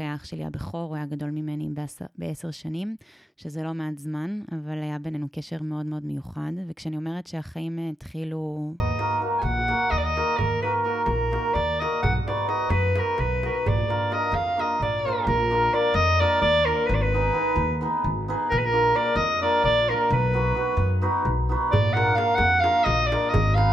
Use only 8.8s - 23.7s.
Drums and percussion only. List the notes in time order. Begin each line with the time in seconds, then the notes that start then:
8.99 darbuka tek
9.10 darbuka tek
9.42 darbuka tek
9.68 darbuka tek
9.80 darbuka tek
9.90 darbuka tek
10.17 darbuka tek
10.28 darbuka tek
10.39 darbuka dum
10.63 darbuka tek
10.74 darbuka tek
11.06 darbuka tek
11.33 darbuka tek
11.44 darbuka tek
11.55 darbuka tek
11.82 darbuka tek
11.93 darbuka tek
12.04 darbuka dum
12.28 darbuka tek
12.39 darbuka tek
12.49 darbuka tek
12.70 darbuka tek
12.96 darbuka tek
13.07 darbuka tek
13.18 darbuka tek
13.43 darbuka tek
13.55 darbuka tek
13.66 darbuka dum
13.78 darbuka tek
13.90 darbuka tek
14.12 darbuka tek
14.23 darbuka tek
14.34 darbuka tek
14.59 darbuka tek
14.70 darbuka tek
14.82 darbuka tek, darbuka dum
14.95 darbuka tek
15.08 darbuka tek
21.73 darbuka dum
21.86 darbuka tek
21.97 darbuka tek
22.08 darbuka tek
22.18 darbuka tek
22.28 darbuka tek
22.38 darbuka tek
22.64 darbuka tek
22.75 darbuka tek
22.86 darbuka tek
23.12 darbuka tek
23.24 darbuka tek
23.34 darbuka dum
23.46 darbuka tek
23.58 darbuka tek
23.69 darbuka tek